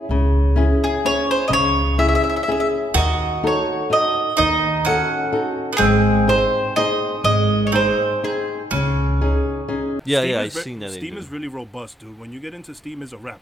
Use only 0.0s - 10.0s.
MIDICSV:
0, 0, Header, 1, 5, 480
1, 0, Start_track
1, 0, Key_signature, 4, "minor"
1, 0, Tempo, 476190
1, 96, Time_signature, 3, 2, 24, 8
1, 7296, Tempo, 490597
1, 9993, End_track
2, 0, Start_track
2, 0, Title_t, "Mandolin"
2, 0, Program_c, 0, 25
2, 845, Note_on_c, 0, 68, 71
2, 1060, Note_off_c, 0, 68, 0
2, 1067, Note_on_c, 0, 73, 89
2, 1294, Note_off_c, 0, 73, 0
2, 1319, Note_on_c, 0, 72, 80
2, 1455, Note_off_c, 0, 72, 0
2, 1490, Note_on_c, 0, 75, 63
2, 1535, Note_off_c, 0, 75, 0
2, 1545, Note_on_c, 0, 73, 95
2, 1976, Note_off_c, 0, 73, 0
2, 2005, Note_on_c, 0, 76, 65
2, 2075, Note_off_c, 0, 76, 0
2, 2101, Note_on_c, 0, 76, 56
2, 2156, Note_off_c, 0, 76, 0
2, 2168, Note_on_c, 0, 76, 59
2, 2237, Note_off_c, 0, 76, 0
2, 2254, Note_on_c, 0, 76, 43
2, 2301, Note_off_c, 0, 76, 0
2, 2313, Note_on_c, 0, 76, 47
2, 2371, Note_off_c, 0, 76, 0
2, 2383, Note_on_c, 0, 76, 46
2, 2438, Note_off_c, 0, 76, 0
2, 2450, Note_on_c, 0, 76, 53
2, 2520, Note_off_c, 0, 76, 0
2, 2536, Note_on_c, 0, 76, 46
2, 2606, Note_off_c, 0, 76, 0
2, 2622, Note_on_c, 0, 76, 52
2, 2690, Note_off_c, 0, 76, 0
2, 3001, Note_on_c, 0, 75, 71
2, 3488, Note_off_c, 0, 75, 0
2, 3497, Note_on_c, 0, 73, 65
2, 3955, Note_off_c, 0, 73, 0
2, 3959, Note_on_c, 0, 75, 77
2, 4403, Note_off_c, 0, 75, 0
2, 4415, Note_on_c, 0, 75, 85
2, 4902, Note_on_c, 0, 78, 78
2, 4910, Note_off_c, 0, 75, 0
2, 5344, Note_off_c, 0, 78, 0
2, 5814, Note_on_c, 0, 68, 91
2, 6327, Note_off_c, 0, 68, 0
2, 6342, Note_on_c, 0, 72, 81
2, 6784, Note_off_c, 0, 72, 0
2, 6816, Note_on_c, 0, 75, 97
2, 7264, Note_off_c, 0, 75, 0
2, 7302, Note_on_c, 0, 75, 93
2, 7712, Note_off_c, 0, 75, 0
2, 7716, Note_on_c, 0, 73, 61
2, 7776, Note_off_c, 0, 73, 0
2, 7802, Note_on_c, 0, 72, 68
2, 8281, Note_on_c, 0, 68, 55
2, 8283, Note_off_c, 0, 72, 0
2, 8614, Note_off_c, 0, 68, 0
2, 9993, End_track
3, 0, Start_track
3, 0, Title_t, "Nylon-string guitar"
3, 0, Program_c, 1, 24
3, 107, Note_on_c, 1, 49, 56
3, 562, Note_on_c, 1, 61, 54
3, 564, Note_off_c, 1, 49, 0
3, 570, Note_on_c, 1, 64, 47
3, 578, Note_on_c, 1, 68, 62
3, 944, Note_off_c, 1, 61, 0
3, 949, Note_off_c, 1, 64, 0
3, 954, Note_off_c, 1, 68, 0
3, 1056, Note_on_c, 1, 61, 42
3, 1061, Note_on_c, 1, 64, 45
3, 1068, Note_on_c, 1, 68, 51
3, 1430, Note_off_c, 1, 61, 0
3, 1432, Note_off_c, 1, 64, 0
3, 1438, Note_off_c, 1, 68, 0
3, 1504, Note_on_c, 1, 49, 54
3, 1973, Note_off_c, 1, 49, 0
3, 1998, Note_on_c, 1, 61, 52
3, 2002, Note_on_c, 1, 64, 43
3, 2008, Note_on_c, 1, 68, 53
3, 2387, Note_off_c, 1, 61, 0
3, 2388, Note_off_c, 1, 64, 0
3, 2393, Note_off_c, 1, 68, 0
3, 2500, Note_on_c, 1, 61, 41
3, 2504, Note_on_c, 1, 68, 51
3, 2507, Note_on_c, 1, 64, 35
3, 2886, Note_off_c, 1, 61, 0
3, 2886, Note_off_c, 1, 68, 0
3, 2889, Note_off_c, 1, 64, 0
3, 2972, Note_on_c, 1, 51, 50
3, 3445, Note_off_c, 1, 51, 0
3, 3461, Note_on_c, 1, 63, 47
3, 3462, Note_on_c, 1, 66, 39
3, 3466, Note_on_c, 1, 69, 49
3, 3850, Note_off_c, 1, 63, 0
3, 3850, Note_off_c, 1, 66, 0
3, 3853, Note_off_c, 1, 69, 0
3, 3929, Note_on_c, 1, 63, 48
3, 3938, Note_on_c, 1, 66, 36
3, 3940, Note_on_c, 1, 69, 46
3, 4318, Note_off_c, 1, 63, 0
3, 4323, Note_off_c, 1, 69, 0
3, 4324, Note_off_c, 1, 66, 0
3, 4427, Note_on_c, 1, 51, 58
3, 4887, Note_off_c, 1, 51, 0
3, 4895, Note_on_c, 1, 63, 50
3, 4901, Note_on_c, 1, 66, 42
3, 4913, Note_on_c, 1, 69, 56
3, 5278, Note_off_c, 1, 63, 0
3, 5282, Note_off_c, 1, 66, 0
3, 5289, Note_off_c, 1, 69, 0
3, 5367, Note_on_c, 1, 63, 42
3, 5367, Note_on_c, 1, 66, 43
3, 5370, Note_on_c, 1, 69, 46
3, 5751, Note_off_c, 1, 66, 0
3, 5751, Note_off_c, 1, 69, 0
3, 5752, Note_off_c, 1, 63, 0
3, 5835, Note_on_c, 1, 56, 65
3, 6308, Note_off_c, 1, 56, 0
3, 6324, Note_on_c, 1, 63, 53
3, 6331, Note_on_c, 1, 68, 45
3, 6339, Note_on_c, 1, 72, 62
3, 6712, Note_off_c, 1, 63, 0
3, 6714, Note_off_c, 1, 68, 0
3, 6721, Note_off_c, 1, 72, 0
3, 6820, Note_on_c, 1, 63, 43
3, 6824, Note_on_c, 1, 68, 44
3, 6833, Note_on_c, 1, 72, 52
3, 7204, Note_off_c, 1, 63, 0
3, 7207, Note_off_c, 1, 68, 0
3, 7212, Note_off_c, 1, 72, 0
3, 7304, Note_on_c, 1, 56, 63
3, 7762, Note_off_c, 1, 56, 0
3, 7775, Note_on_c, 1, 63, 52
3, 7787, Note_on_c, 1, 68, 48
3, 7792, Note_on_c, 1, 72, 53
3, 8159, Note_off_c, 1, 63, 0
3, 8167, Note_off_c, 1, 68, 0
3, 8168, Note_off_c, 1, 72, 0
3, 8272, Note_on_c, 1, 63, 39
3, 8273, Note_on_c, 1, 68, 36
3, 8286, Note_on_c, 1, 72, 42
3, 8651, Note_off_c, 1, 68, 0
3, 8652, Note_off_c, 1, 63, 0
3, 8660, Note_off_c, 1, 72, 0
3, 8749, Note_on_c, 1, 49, 62
3, 9210, Note_off_c, 1, 49, 0
3, 9228, Note_on_c, 1, 61, 52
3, 9229, Note_on_c, 1, 63, 41
3, 9231, Note_on_c, 1, 68, 56
3, 9608, Note_off_c, 1, 63, 0
3, 9609, Note_off_c, 1, 61, 0
3, 9609, Note_off_c, 1, 68, 0
3, 9689, Note_on_c, 1, 61, 48
3, 9691, Note_on_c, 1, 68, 48
3, 9696, Note_on_c, 1, 63, 37
3, 9993, Note_off_c, 1, 61, 0
3, 9993, Note_off_c, 1, 63, 0
3, 9993, Note_off_c, 1, 68, 0
3, 9993, End_track
4, 0, Start_track
4, 0, Title_t, "Mandolin"
4, 0, Program_c, 2, 25
4, 2966, Note_on_c, 2, 66, 91
4, 4380, Note_off_c, 2, 66, 0
4, 4403, Note_on_c, 2, 63, 76
4, 4886, Note_on_c, 2, 61, 68
4, 4903, Note_off_c, 2, 63, 0
4, 5768, Note_off_c, 2, 61, 0
4, 5772, Note_on_c, 2, 59, 54
4, 5824, Note_off_c, 2, 59, 0
4, 5828, Note_on_c, 2, 60, 69
4, 7757, Note_off_c, 2, 60, 0
4, 7768, Note_on_c, 2, 60, 54
4, 8474, Note_off_c, 2, 60, 0
4, 8735, Note_on_c, 2, 61, 65
4, 9993, Note_off_c, 2, 61, 0
4, 9993, End_track
5, 0, Start_track
5, 0, Title_t, "Upright bass"
5, 0, Program_c, 3, 32
5, 93, Note_on_c, 3, 37, 82
5, 711, Note_off_c, 3, 37, 0
5, 1518, Note_on_c, 3, 37, 83
5, 2145, Note_off_c, 3, 37, 0
5, 2967, Note_on_c, 3, 39, 83
5, 3602, Note_off_c, 3, 39, 0
5, 4423, Note_on_c, 3, 39, 89
5, 5042, Note_off_c, 3, 39, 0
5, 5851, Note_on_c, 3, 32, 92
5, 6475, Note_off_c, 3, 32, 0
5, 7297, Note_on_c, 3, 32, 97
5, 7919, Note_off_c, 3, 32, 0
5, 8739, Note_on_c, 3, 37, 85
5, 9363, Note_off_c, 3, 37, 0
5, 9993, End_track
0, 0, End_of_file